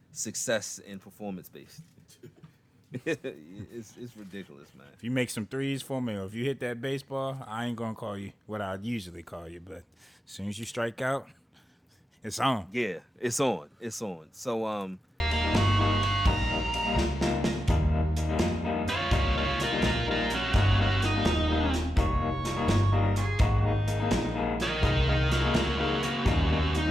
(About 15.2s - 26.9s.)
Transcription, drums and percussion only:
15.31 ride medium
15.54 snare loud
15.54 ride medium
16.03 ride medium
16.26 kick loud
16.26 ride medium
16.74 ride medium
16.98 snare medium
17.21 snare medium
17.44 snare loud
17.68 kick loud
17.68 closed hi-hat medium
18.17 closed hi-hat medium
18.39 snare loud
18.39 closed hi-hat medium
18.88 closed hi-hat medium
19.11 kick loud
19.11 closed hi-hat medium
19.60 snare soft
19.60 closed hi-hat medium
19.82 snare loud
19.82 closed hi-hat medium
20.30 closed hi-hat medium
20.54 kick loud
20.54 snare soft
20.54 closed hi-hat medium
21.02 snare soft
21.02 closed hi-hat medium
21.25 snare loud
21.25 closed hi-hat medium
21.74 snare soft
21.74 closed hi-hat medium
21.97 kick loud
21.97 closed hi-hat medium
22.45 snare soft
22.45 closed hi-hat medium
22.68 snare loud
22.68 closed hi-hat medium
23.16 closed hi-hat medium
23.39 kick loud
23.39 closed hi-hat medium
23.88 closed hi-hat medium
24.11 snare loud
24.11 closed hi-hat medium
24.60 snare soft
24.60 closed hi-hat medium
24.83 kick loud
24.83 closed hi-hat medium
25.32 snare soft
25.32 closed hi-hat medium
25.54 snare loud
25.54 closed hi-hat medium
26.03 closed hi-hat medium
26.26 kick loud
26.26 snare soft
26.26 closed hi-hat medium
26.75 closed hi-hat medium

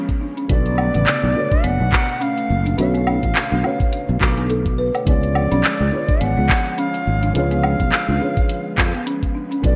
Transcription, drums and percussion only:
0.09 kick medium
0.09 closed hi-hat soft
0.22 shaker medium
0.37 closed hi-hat soft
0.37 shaker soft
0.50 kick loud
0.50 closed hi-hat medium
0.50 shaker soft
0.66 closed hi-hat soft
0.78 low woodblock medium
0.78 shaker medium
0.94 closed hi-hat soft
0.94 shaker soft
1.07 clap medium
1.07 closed hi-hat medium
1.07 shaker soft
1.24 shaker soft
1.36 shaker medium
1.52 kick loud
1.52 closed hi-hat soft
1.52 shaker soft
1.64 closed hi-hat medium
1.64 shaker soft
1.81 shaker soft
1.93 kick loud
1.93 clap medium
1.93 shaker medium
2.09 closed hi-hat soft
2.09 shaker soft
2.21 closed hi-hat medium
2.21 shaker soft
2.38 closed hi-hat soft
2.51 shaker medium
2.66 closed hi-hat soft
2.66 shaker soft
2.78 closed hi-hat medium
2.78 shaker soft
2.95 closed hi-hat soft
3.07 low woodblock medium
3.07 shaker medium
3.23 kick medium
3.23 closed hi-hat soft
3.23 shaker soft
3.35 clap medium
3.35 closed hi-hat medium
3.35 shaker soft
3.52 shaker soft
3.64 low woodblock medium
3.64 shaker medium
3.80 kick loud
3.80 closed hi-hat soft
3.80 shaker soft
3.93 closed hi-hat medium
3.93 shaker soft
4.10 shaker soft
4.21 kick loud
4.21 clap medium
4.21 shaker medium
4.38 closed hi-hat soft
4.38 shaker soft
4.50 closed hi-hat medium
4.50 shaker soft
4.66 kick medium
4.66 closed hi-hat soft
4.79 shaker medium
4.95 closed hi-hat soft
4.95 low woodblock medium
4.95 shaker soft
5.07 kick loud
5.07 closed hi-hat medium
5.07 shaker soft
5.23 closed hi-hat soft
5.35 low woodblock medium
5.35 shaker medium
5.52 closed hi-hat soft
5.52 shaker soft
5.64 clap medium
5.64 closed hi-hat medium
5.64 shaker soft
5.81 shaker soft
5.93 shaker medium
6.09 kick loud
6.09 closed hi-hat soft
6.09 shaker soft
6.21 closed hi-hat medium
6.21 shaker soft
6.38 shaker soft
6.49 kick loud
6.49 clap medium
6.49 shaker medium
6.66 closed hi-hat soft
6.66 shaker soft
6.78 closed hi-hat medium
6.78 shaker soft
6.94 closed hi-hat soft
7.07 shaker medium
7.23 closed hi-hat soft
7.23 shaker soft
7.35 closed hi-hat medium
7.35 shaker soft
7.51 closed hi-hat soft
7.64 low woodblock medium
7.64 shaker medium
7.80 kick medium
7.80 closed hi-hat soft
7.80 shaker soft
7.92 clap medium
7.92 closed hi-hat medium
7.92 shaker soft
8.09 shaker soft
8.22 shaker medium
8.37 kick loud
8.37 closed hi-hat soft
8.37 shaker soft
8.49 closed hi-hat medium
8.49 shaker soft
8.67 shaker soft
8.78 kick loud
8.78 clap medium
8.78 shaker medium
8.94 closed hi-hat soft
8.94 shaker soft
9.07 closed hi-hat medium
9.07 shaker soft
9.23 kick medium
9.23 closed hi-hat soft
9.36 shaker medium
9.52 closed hi-hat soft
9.52 shaker soft
9.64 kick loud
9.64 closed hi-hat medium
9.64 shaker soft

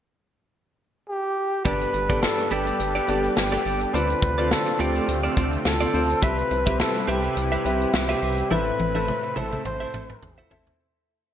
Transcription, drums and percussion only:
1.65 kick loud
1.65 closed hi-hat medium
1.65 shaker medium
1.81 closed hi-hat medium
1.81 shaker soft
1.94 closed hi-hat medium
2.09 kick medium
2.09 closed hi-hat medium
2.09 shaker soft
2.22 snare loud
2.22 shaker medium
2.38 closed hi-hat medium
2.38 shaker soft
2.51 closed hi-hat medium
2.51 shaker soft
2.67 closed hi-hat soft
2.67 shaker medium
2.79 closed hi-hat medium
2.79 shaker medium
2.95 closed hi-hat soft
2.95 shaker medium
3.08 closed hi-hat medium
3.24 closed hi-hat soft
3.24 shaker soft
3.37 snare loud
3.37 shaker medium
3.53 closed hi-hat soft
3.53 shaker soft
3.65 open hi-hat medium
3.81 closed hi-hat soft
3.81 shaker soft
3.94 closed hi-hat medium
3.94 shaker medium
4.10 closed hi-hat soft
4.10 shaker soft
4.22 kick medium
4.22 closed hi-hat medium
4.38 closed hi-hat soft
4.38 shaker soft
4.51 snare loud
4.51 shaker medium
4.67 closed hi-hat medium
4.67 shaker soft
4.80 closed hi-hat medium
4.80 shaker soft
4.95 closed hi-hat soft
4.95 shaker medium
5.08 closed hi-hat medium
5.08 shaker medium
5.24 closed hi-hat medium
5.24 shaker medium
5.37 kick medium
5.37 closed hi-hat medium
5.52 closed hi-hat soft
5.52 shaker medium
5.65 snare loud
5.65 shaker medium
5.81 closed hi-hat soft
5.81 shaker soft
5.94 open hi-hat medium
6.10 closed hi-hat soft
6.10 shaker soft
6.22 kick loud
6.22 closed hi-hat medium
6.22 shaker medium
6.38 closed hi-hat medium
6.38 shaker soft
6.51 closed hi-hat medium
6.67 kick medium
6.67 closed hi-hat medium
6.67 shaker soft
6.80 snare loud
6.80 shaker medium
6.95 closed hi-hat medium
6.95 shaker medium
7.08 closed hi-hat medium
7.08 shaker soft
7.24 closed hi-hat soft
7.24 shaker medium
7.37 closed hi-hat medium
7.37 shaker medium
7.52 closed hi-hat soft
7.52 shaker medium
7.65 closed hi-hat medium
7.81 closed hi-hat soft
7.81 shaker medium
7.94 snare loud
7.94 shaker medium
8.10 closed hi-hat soft
8.10 shaker soft
8.22 open hi-hat medium
8.38 closed hi-hat soft
8.38 shaker soft
8.51 high tom medium
8.51 shaker medium
8.67 shaker soft
8.79 high tom medium
8.79 shaker soft
8.95 high tom medium
8.95 shaker soft
9.08 mid tom medium
9.08 shaker medium
9.24 shaker soft
9.36 mid tom medium
9.36 shaker soft
9.52 mid tom medium
9.52 shaker medium
9.65 mid tom medium
9.65 shaker medium
9.81 shaker medium
9.94 mid tom medium
9.94 shaker medium
10.09 mid tom medium
10.09 shaker medium
10.22 floor tom loud
10.22 shaker medium
10.38 shaker soft
10.51 floor tom loud
10.51 shaker medium
10.67 floor tom medium
10.67 shaker soft

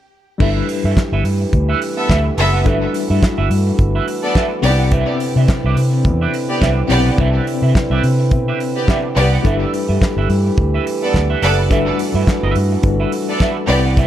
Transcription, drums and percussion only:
0.40 kick loud
0.40 crash loud
0.69 open hi-hat medium
0.97 kick loud
0.97 snare loud
0.97 clap loud
0.97 closed hi-hat medium
1.25 open hi-hat medium
1.53 kick loud
1.53 closed hi-hat medium
1.82 open hi-hat medium
2.10 kick loud
2.10 snare loud
2.10 clap medium
2.10 closed hi-hat medium
2.38 open hi-hat medium
2.66 kick loud
2.66 closed hi-hat medium
2.94 open hi-hat medium
3.23 kick loud
3.23 snare loud
3.23 clap loud
3.23 closed hi-hat medium
3.51 open hi-hat medium
3.79 kick loud
3.79 closed hi-hat medium
4.08 open hi-hat medium
4.35 kick loud
4.35 snare loud
4.35 clap medium
4.35 closed hi-hat medium
4.64 open hi-hat medium
4.92 kick loud
4.92 closed hi-hat medium
5.20 open hi-hat medium
5.48 kick loud
5.48 snare loud
5.48 clap loud
5.48 closed hi-hat medium
5.77 open hi-hat medium
6.05 kick loud
6.05 closed hi-hat medium
6.34 open hi-hat medium
6.62 kick loud
6.62 snare loud
6.62 clap loud
6.62 closed hi-hat medium
6.90 snare soft
6.90 open hi-hat medium
7.18 kick loud
7.18 closed hi-hat medium
7.47 open hi-hat medium
7.75 kick loud
7.75 snare loud
7.75 clap loud
7.75 closed hi-hat medium
8.04 open hi-hat medium
8.31 kick loud
8.31 closed hi-hat medium
8.60 open hi-hat medium
8.88 kick loud
8.88 snare loud
8.88 clap medium
8.88 closed hi-hat medium
9.17 open hi-hat medium
9.45 kick loud
9.45 closed hi-hat medium
9.74 open hi-hat medium
10.02 kick loud
10.02 snare loud
10.02 clap loud
10.02 closed hi-hat medium
10.30 open hi-hat medium
10.58 kick loud
10.58 closed hi-hat medium
10.87 open hi-hat medium
11.14 kick loud
11.14 snare loud
11.14 clap medium
11.14 closed hi-hat medium
11.43 snare soft
11.43 open hi-hat medium
11.71 kick loud
11.71 closed hi-hat medium
11.99 open hi-hat medium
12.27 kick loud
12.27 snare loud
12.27 clap medium
12.27 closed hi-hat medium
12.56 open hi-hat medium
12.83 kick loud
12.83 closed hi-hat medium
13.12 open hi-hat medium
13.40 kick loud
13.40 snare loud
13.40 clap medium
13.40 closed hi-hat medium
13.69 open hi-hat medium
13.97 kick loud
13.97 closed hi-hat medium

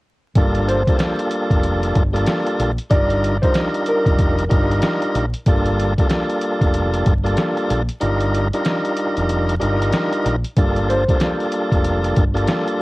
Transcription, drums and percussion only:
0.35 kick loud
0.35 closed hi-hat loud
0.55 closed hi-hat soft
0.69 closed hi-hat medium
0.87 kick medium
0.87 closed hi-hat medium
0.99 snare loud
0.99 closed hi-hat medium
1.19 closed hi-hat soft
1.31 closed hi-hat medium
1.51 kick medium
1.51 closed hi-hat soft
1.63 closed hi-hat medium
1.83 closed hi-hat medium
1.95 kick medium
1.95 closed hi-hat medium
2.16 closed hi-hat soft
2.26 snare loud
2.26 closed hi-hat medium
2.46 closed hi-hat soft
2.60 closed hi-hat medium
2.78 closed hi-hat medium
2.91 kick loud
2.91 closed hi-hat loud
3.10 closed hi-hat soft
3.24 closed hi-hat medium
3.43 kick medium
3.43 closed hi-hat medium
3.54 snare loud
3.54 closed hi-hat medium
3.74 closed hi-hat soft
3.86 closed hi-hat medium
4.06 kick medium
4.06 closed hi-hat soft
4.18 kick medium
4.18 closed hi-hat medium
4.38 closed hi-hat medium
4.51 kick medium
4.51 closed hi-hat medium
4.71 closed hi-hat soft
4.82 snare loud
4.82 closed hi-hat medium
5.02 closed hi-hat soft
5.15 closed hi-hat medium
5.34 closed hi-hat medium
5.46 kick loud
5.46 closed hi-hat loud
5.65 closed hi-hat soft
5.79 closed hi-hat medium
5.98 kick medium
5.98 closed hi-hat medium
6.10 snare loud
6.10 closed hi-hat medium
6.30 closed hi-hat soft
6.41 closed hi-hat medium
6.61 kick medium
6.61 closed hi-hat soft
6.74 closed hi-hat medium
6.94 closed hi-hat medium
7.06 kick medium
7.06 closed hi-hat medium
7.26 closed hi-hat soft
7.37 snare loud
7.37 closed hi-hat medium
7.57 closed hi-hat soft
7.70 closed hi-hat medium
7.89 closed hi-hat medium
8.01 closed hi-hat loud
8.21 closed hi-hat soft
8.35 closed hi-hat medium
8.53 closed hi-hat medium
8.65 snare loud
8.65 closed hi-hat medium
8.85 closed hi-hat soft
8.97 closed hi-hat medium
9.17 closed hi-hat soft
9.29 closed hi-hat medium
9.49 closed hi-hat medium
9.61 closed hi-hat medium
9.82 closed hi-hat soft
9.92 snare loud
9.92 closed hi-hat medium
10.12 closed hi-hat soft
10.26 closed hi-hat medium
10.44 closed hi-hat medium
10.57 kick loud
10.57 closed hi-hat loud
10.76 closed hi-hat soft
10.90 closed hi-hat medium
11.09 kick medium
11.09 closed hi-hat medium
11.20 snare loud
11.20 closed hi-hat medium
11.40 closed hi-hat soft
11.52 closed hi-hat medium
11.72 kick medium
11.72 closed hi-hat soft
11.85 closed hi-hat medium
12.04 closed hi-hat medium
12.16 kick medium
12.16 closed hi-hat medium
12.37 closed hi-hat soft
12.47 snare loud
12.47 closed hi-hat medium
12.68 closed hi-hat soft

